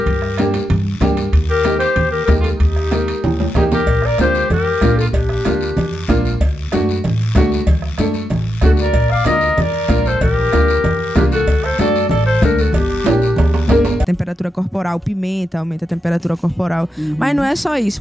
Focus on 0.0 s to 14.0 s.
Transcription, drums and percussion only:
0.06 bombo low medium
0.06 low conga medium
0.06 high timbale medium
0.06 long guiro medium
0.22 bombo rim medium
0.38 bombo rim medium
0.38 high conga medium
0.38 high timbale medium
0.38 short guiro medium
0.54 high conga medium
0.54 high timbale medium
0.54 short guiro medium
0.70 low conga medium
0.70 high timbale medium
0.70 long guiro medium
1.01 bombo low medium
1.01 bombo rim medium
1.01 high conga medium
1.01 low conga medium
1.01 high timbale medium
1.01 low timbale medium
1.01 short guiro medium
1.17 high timbale medium
1.17 short guiro medium
1.33 bombo low medium
1.33 high timbale medium
1.33 long guiro medium
1.65 bombo rim medium
1.65 high conga medium
1.65 high timbale medium
1.65 short guiro medium
1.80 high timbale medium
1.80 short guiro medium
1.96 low conga medium
1.96 high timbale medium
1.96 long guiro medium
2.28 bombo low medium
2.28 bombo rim medium
2.28 high conga medium
2.28 high timbale medium
2.28 low timbale medium
2.28 short guiro medium
2.44 high timbale medium
2.44 short guiro medium
2.60 bombo low medium
2.60 high timbale medium
2.60 long guiro medium
2.76 bombo rim medium
2.92 bombo rim medium
2.92 high conga medium
2.92 high timbale medium
2.92 short guiro medium
3.08 high timbale medium
3.08 short guiro medium
3.24 low conga medium
3.24 high timbale medium
3.24 long guiro medium
3.40 high conga medium
3.40 high timbale medium
3.55 bombo low medium
3.55 bombo rim medium
3.55 low conga medium
3.55 low timbale medium
3.55 short guiro medium
3.72 low conga medium
3.72 low timbale medium
3.72 short guiro medium
3.87 bombo low medium
3.87 cowbell loud
3.87 long guiro medium
4.02 bombo rim medium
4.18 bombo rim medium
4.18 cowbell medium
4.18 high conga medium
4.18 short guiro medium
4.35 short guiro medium
4.50 cowbell medium
4.50 low conga medium
4.50 long guiro medium
4.81 bombo low medium
4.81 bombo rim medium
4.81 cowbell medium
4.81 high conga medium
4.81 short guiro medium
4.99 short guiro medium
5.13 bombo low medium
5.13 cowbell loud
5.13 long guiro medium
5.29 bombo rim medium
5.45 bombo rim medium
5.45 cowbell medium
5.45 high conga medium
5.45 short guiro medium
5.61 short guiro medium
5.77 cowbell medium
5.77 low conga medium
5.77 long guiro medium
6.09 bombo low medium
6.09 bombo rim medium
6.09 cowbell medium
6.09 high conga medium
6.09 short guiro medium
6.25 short guiro medium
6.40 bombo low medium
6.40 cowbell loud
6.40 long guiro medium
6.72 bombo rim medium
6.72 cowbell medium
6.72 high conga medium
6.72 short guiro medium
6.89 short guiro medium
7.04 cowbell medium
7.04 low conga medium
7.04 long guiro medium
7.35 bombo low medium
7.35 bombo rim medium
7.35 cowbell medium
7.35 high conga medium
7.35 low timbale medium
7.35 short guiro medium
7.52 short guiro medium
7.67 bombo low medium
7.67 cowbell loud
7.67 low conga medium
7.67 long guiro medium
7.82 bombo rim medium
7.98 bombo rim medium
7.98 cowbell medium
7.98 high conga medium
7.98 short guiro medium
8.14 short guiro medium
8.30 cowbell medium
8.30 low conga medium
8.30 long guiro medium
8.61 bombo low medium
8.61 bombo rim medium
8.61 cowbell medium
8.61 high conga medium
8.61 low timbale medium
8.61 short guiro medium
8.77 short guiro medium
8.93 bombo low medium
8.93 cowbell loud
8.93 long guiro medium
9.09 bombo rim medium
9.25 bombo rim medium
9.25 cowbell medium
9.25 high conga medium
9.25 short guiro medium
9.41 short guiro medium
9.58 cowbell medium
9.58 low conga medium
9.58 long guiro medium
9.89 bombo low medium
9.89 bombo rim medium
9.89 cowbell medium
9.89 high conga medium
9.89 short guiro medium
10.06 short guiro medium
10.21 bombo low medium
10.21 cowbell loud
10.21 low conga medium
10.21 long guiro medium
10.53 bombo rim medium
10.53 cowbell medium
10.53 high conga medium
10.53 short guiro medium
10.68 short guiro medium
10.84 cowbell medium
10.84 low conga medium
10.84 long guiro medium
11.16 bombo low medium
11.16 bombo rim medium
11.16 cowbell medium
11.16 high conga medium
11.16 low conga medium
11.16 low timbale medium
11.16 short guiro medium
11.32 short guiro medium
11.47 bombo low medium
11.47 cowbell loud
11.47 long guiro medium
11.64 bombo rim medium
11.79 bombo rim medium
11.79 cowbell medium
11.79 high conga medium
11.79 short guiro medium
11.96 short guiro medium
12.09 cowbell medium
12.09 low conga medium
12.09 long guiro medium
12.42 bombo low medium
12.42 bombo rim medium
12.42 cowbell medium
12.42 high conga medium
12.42 low timbale medium
12.42 short guiro medium
12.59 short guiro medium
12.73 bombo low medium
12.73 cowbell loud
12.73 low conga medium
12.73 long guiro medium
13.04 bombo rim medium
13.04 cowbell medium
13.04 high conga medium
13.04 high timbale loud
13.04 short guiro medium
13.22 short guiro medium
13.36 cowbell medium
13.36 low conga medium
13.36 low timbale medium
13.36 long guiro medium
13.54 low timbale loud
13.68 bombo low medium
13.68 bombo rim medium
13.68 cowbell medium
13.68 high conga medium
13.68 low timbale medium
13.68 short guiro medium
13.85 low timbale loud
13.85 short guiro medium
14.00 bombo low medium
14.00 cowbell loud
14.00 long guiro medium

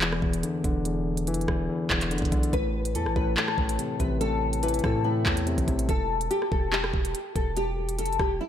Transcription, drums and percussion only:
0.01 clap loud
0.12 cross-stick loud
0.22 kick medium
0.33 closed hi-hat medium
0.43 closed hi-hat medium
0.64 kick medium
0.64 closed hi-hat medium
0.85 closed hi-hat medium
1.17 closed hi-hat medium
1.27 closed hi-hat medium
1.34 closed hi-hat medium
1.41 closed hi-hat soft
1.48 kick loud
1.48 cross-stick loud
1.90 kick medium
1.90 clap loud
2.01 clap medium
2.01 closed hi-hat medium
2.11 closed hi-hat medium
2.18 closed hi-hat medium
2.22 kick medium
2.22 closed hi-hat medium
2.32 kick medium
2.32 closed hi-hat medium
2.43 closed hi-hat medium
2.53 kick loud
2.53 closed hi-hat medium
2.85 closed hi-hat medium
2.95 closed hi-hat medium
3.06 cross-stick medium
3.16 kick loud
3.37 clap loud
3.48 cross-stick loud
3.58 kick medium
3.69 closed hi-hat medium
3.79 closed hi-hat medium
4.00 kick medium
4.00 closed hi-hat medium
4.21 closed hi-hat medium
4.53 closed hi-hat medium
4.63 closed hi-hat medium
4.68 closed hi-hat medium
4.74 closed hi-hat medium
4.79 closed hi-hat medium
4.84 kick loud
4.84 cross-stick loud
5.26 kick medium
5.26 clap loud
5.37 closed hi-hat medium
5.47 closed hi-hat medium
5.58 kick medium
5.58 closed hi-hat medium
5.68 kick medium
5.68 closed hi-hat medium
5.79 closed hi-hat medium
5.89 kick loud
5.89 closed hi-hat medium
6.21 closed hi-hat medium
6.31 closed hi-hat medium
6.42 cross-stick medium
6.52 kick loud
6.73 clap loud
6.84 cross-stick loud
6.94 kick medium
7.05 closed hi-hat medium
7.15 closed hi-hat medium
7.36 kick medium
7.36 closed hi-hat medium
7.57 closed hi-hat medium
7.89 closed hi-hat medium
7.99 closed hi-hat medium
8.06 closed hi-hat medium
8.13 closed hi-hat soft
8.19 kick loud
8.19 cross-stick medium

